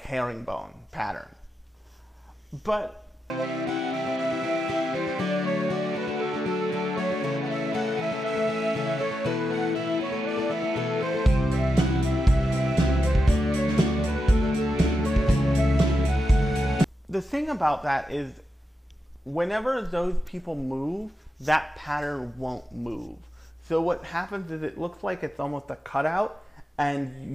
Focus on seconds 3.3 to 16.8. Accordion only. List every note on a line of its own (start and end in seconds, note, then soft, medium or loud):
3.30 3.43 C5 loud
3.39 3.64 E5 loud
3.67 3.91 F#5 medium
3.93 4.16 E5 medium
4.18 4.96 E5 loud
4.94 5.18 C5 medium
5.18 5.45 D5 medium
5.45 5.71 C#5 loud
5.71 5.97 D5 medium
5.97 6.12 B4 medium
6.13 6.20 B4 medium
6.20 6.45 A4 medium
6.47 6.70 A4 medium
6.72 6.95 A4 medium
6.96 7.38 C#5 loud
7.42 7.48 F#5 medium
7.49 7.72 E5 medium
7.74 7.99 F#5 loud
8.01 8.23 E5 medium
8.25 9.02 E5 loud
8.99 9.25 C#5 medium
9.25 9.51 B4 medium
9.51 9.74 F#5 loud
9.75 9.98 E5 medium
10.01 10.24 C#5 medium
10.27 10.52 D5 medium
10.49 10.76 E5 medium
10.75 11.01 A4 medium
11.02 11.53 C5 medium
11.53 11.78 E5 medium
11.78 12.01 F#5 medium
12.05 12.27 E5 medium
12.29 13.06 E5 loud
13.04 13.29 C5 medium
13.30 13.55 D5 medium
13.55 13.80 C#5 medium
13.82 14.06 D5 medium
14.07 14.31 B4 medium
14.28 14.54 A4 medium
14.57 14.81 A4 medium
14.83 15.05 A4 medium
15.05 15.57 C#5 loud
15.58 16.08 E5 loud
16.08 16.84 F#5 loud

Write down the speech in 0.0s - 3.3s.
herringbone pattern. But